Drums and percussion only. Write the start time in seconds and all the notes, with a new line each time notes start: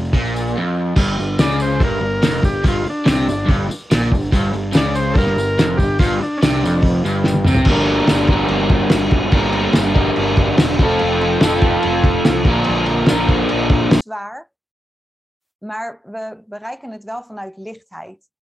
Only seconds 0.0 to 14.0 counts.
0.05 tambourine
0.13 kick, open hi-hat, tambourine
0.25 tambourine
0.36 tambourine
0.47 tambourine
0.96 kick, crash, tambourine
1.19 tambourine
1.39 snare, open hi-hat, tambourine
1.60 tambourine
1.80 kick, open hi-hat, tambourine
2.22 snare, open hi-hat, tambourine
2.43 kick, tambourine
2.64 kick, open hi-hat, tambourine
2.87 tambourine
3.06 snare, open hi-hat, tambourine
3.29 tambourine
3.49 kick, open hi-hat, tambourine
3.71 tambourine
3.91 snare, open hi-hat, tambourine
4.12 kick, tambourine
4.32 kick, open hi-hat, tambourine
4.53 tambourine
4.73 snare, open hi-hat, tambourine
4.95 tambourine
5.15 kick, open hi-hat, tambourine
5.27 snare
5.38 tambourine
5.59 snare, open hi-hat, tambourine
5.79 kick, tambourine
5.99 kick, open hi-hat, tambourine
6.23 tambourine
6.42 snare, open hi-hat, tambourine
6.66 tambourine
6.82 kick, open hi-hat, tambourine
7.06 tambourine
7.24 snare, tambourine
7.34 high tom
7.45 mid tom, tambourine
7.55 floor tom
7.65 kick, crash
7.86 crash
8.07 snare, tambourine, crash
8.27 kick, crash
8.48 crash
8.70 kick, crash
8.90 snare, tambourine, crash
9.11 kick, crash
9.32 kick, crash
9.53 crash
9.73 snare, tambourine, crash
9.95 kick, crash
10.16 crash
10.37 kick, crash
10.58 snare, tambourine, crash
10.79 kick, crash
10.99 crash
11.21 crash
11.40 snare, tambourine, crash
11.61 kick, crash
11.82 crash
12.04 kick, crash
12.25 snare, tambourine, crash
12.45 kick, crash
12.64 crash
12.86 crash
13.06 snare, tambourine, crash
13.28 kick, crash
13.49 crash
13.69 kick, crash
13.91 snare, tambourine, crash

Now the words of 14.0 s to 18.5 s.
zwaar, maar we bereiken het wel vanuit lichtheid.